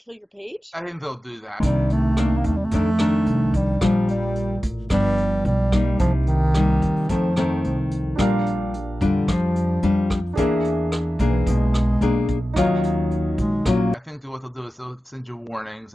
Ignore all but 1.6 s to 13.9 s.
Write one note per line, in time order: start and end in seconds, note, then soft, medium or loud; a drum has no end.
1.60 2.41 C2 medium
1.60 2.13 D#3 medium
1.60 2.13 A#3 medium
1.60 2.14 D4 medium
1.60 kick medium
1.60 closed hi-hat medium
1.64 2.70 C3 medium
1.64 1.94 G3 medium
1.90 2.39 A3 loud
1.90 closed hi-hat soft
2.17 2.54 D#3 soft
2.17 2.55 A#3 medium
2.17 2.55 D4 medium
2.17 cross-stick medium
2.17 closed hi-hat soft
2.37 2.47 A#3 medium
2.44 2.70 D#2 medium
2.44 2.58 A3 medium
2.44 kick soft
2.44 closed hi-hat soft
2.56 2.66 G3 medium
2.64 2.73 A3 medium
2.71 3.23 F2 medium
2.71 3.79 F2 soft
2.71 2.88 D#3 soft
2.71 2.89 A3 medium
2.71 3.57 A3 medium
2.71 2.89 D4 medium
2.71 kick medium
2.71 closed hi-hat medium
2.99 3.77 D#3 medium
2.99 3.77 A3 medium
2.99 3.77 D4 medium
2.99 cross-stick medium
2.99 closed hi-hat soft
3.26 3.77 C2 medium
3.26 closed hi-hat soft
3.54 3.82 G3 medium
3.54 kick soft
3.54 closed hi-hat soft
3.81 4.59 A#1 medium
3.81 4.88 A#2 medium
3.81 4.07 F3 medium
3.81 4.55 G3 medium
3.81 4.55 D4 medium
3.81 4.55 F4 medium
3.81 kick medium
3.81 cross-stick medium
3.81 closed hi-hat medium
4.08 4.60 G3 medium
4.08 closed hi-hat soft
4.35 closed hi-hat soft
4.63 4.89 A1 medium
4.63 kick soft
4.63 closed hi-hat soft
4.90 5.41 G1 medium
4.90 5.97 G2 soft
4.90 5.68 F3 soft
4.90 5.42 G3 loud
4.90 5.68 B3 soft
4.90 5.68 D4 soft
4.90 kick medium
4.90 cross-stick medium
4.90 closed hi-hat medium
5.18 closed hi-hat soft
5.45 5.96 B1 medium
5.45 5.96 G3 medium
5.45 closed hi-hat soft
5.72 6.50 G3 medium
5.72 6.51 A#3 medium
5.72 6.51 D#4 medium
5.72 kick medium
5.72 cross-stick medium
5.72 closed hi-hat soft
5.99 6.78 C2 medium
5.99 7.07 C3 medium
5.99 6.12 F3 medium
5.99 kick medium
5.99 closed hi-hat medium
6.27 7.11 D#3 loud
6.27 closed hi-hat soft
6.54 7.07 G3 medium
6.54 7.08 A#3 medium
6.54 7.08 D#4 medium
6.54 cross-stick medium
6.54 closed hi-hat soft
6.82 7.07 D#2 medium
6.82 kick soft
6.82 closed hi-hat soft
7.09 7.60 F2 medium
7.09 8.16 F2 soft
7.09 7.32 D#3 soft
7.09 7.91 F3 medium
7.09 7.33 A3 medium
7.09 7.33 C4 soft
7.09 kick medium
7.09 closed hi-hat medium
7.36 8.14 D#3 medium
7.36 8.15 A3 medium
7.36 8.15 C4 medium
7.36 cross-stick soft
7.36 closed hi-hat soft
7.64 8.15 C2 medium
7.64 closed hi-hat soft
7.91 closed hi-hat soft
8.16 8.97 A#1 medium
8.16 9.25 A#2 medium
8.16 8.73 G3 medium
8.16 10.32 D4 medium
8.16 8.73 D4 soft
8.16 8.73 F4 medium
8.16 10.33 G4 medium
8.16 kick medium
8.16 cross-stick medium
8.16 closed hi-hat medium
8.20 10.34 A#4 soft
8.20 10.35 F5 medium
8.46 closed hi-hat soft
8.74 closed hi-hat soft
9.01 9.26 F2 medium
9.01 9.34 D3 medium
9.01 9.79 G3 medium
9.01 9.79 D4 medium
9.01 9.79 F4 medium
9.01 kick soft
9.01 closed hi-hat soft
9.28 9.79 F2 medium
9.28 10.35 F3 medium
9.28 kick medium
9.28 cross-stick medium
9.28 closed hi-hat medium
9.32 10.12 F3 medium
9.56 closed hi-hat soft
9.83 10.34 F2 medium
9.83 10.18 G3 medium
9.83 10.18 D4 medium
9.83 10.19 F4 medium
9.83 closed hi-hat soft
10.10 kick medium
10.10 cross-stick soft
10.10 closed hi-hat soft
10.33 12.50 D4 medium
10.33 12.51 G#4 medium
10.33 kick medium
10.33 closed hi-hat medium
10.37 11.16 E2 medium
10.37 11.44 E3 medium
10.37 11.15 A#3 medium
10.37 11.15 D4 medium
10.37 11.16 G#4 medium
10.37 12.52 A#4 medium
10.37 12.53 E5 medium
10.64 closed hi-hat soft
10.92 cross-stick medium
10.92 closed hi-hat soft
11.19 11.45 B1 medium
11.19 11.52 E3 medium
11.19 11.97 A#3 medium
11.19 11.98 D4 soft
11.19 11.98 G#4 medium
11.19 kick soft
11.19 closed hi-hat soft
11.47 11.98 B1 medium
11.47 12.54 B2 soft
11.47 kick medium
11.47 closed hi-hat medium
11.51 12.31 G#3 medium
11.74 cross-stick medium
11.74 closed hi-hat soft
12.01 12.52 B1 medium
12.01 12.37 A#3 medium
12.01 12.37 D4 medium
12.01 12.37 G#4 medium
12.01 closed hi-hat soft
12.28 kick medium
12.28 closed hi-hat soft
12.53 13.34 D#2 medium
12.53 13.63 D#3 medium
12.53 13.62 F#3 medium
12.53 13.62 C#4 medium
12.53 13.94 D#4 medium
12.53 kick medium
12.53 cross-stick medium
12.53 closed hi-hat medium
12.57 13.62 F4 medium
12.57 13.94 C#5 medium
12.57 13.94 F5 medium
12.83 closed hi-hat soft
13.11 closed hi-hat soft
13.38 13.64 A#1 medium
13.38 13.72 G#3 medium
13.38 kick soft
13.38 closed hi-hat soft
13.65 13.94 A#1 medium
13.65 13.94 A#2 soft
13.65 13.94 F#3 medium
13.65 13.94 C#4 soft
13.65 13.94 F4 medium
13.65 kick medium
13.65 cross-stick soft
13.65 closed hi-hat medium
13.70 13.94 A#3 medium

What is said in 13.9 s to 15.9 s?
I think what they'll do is they'll send you warnings,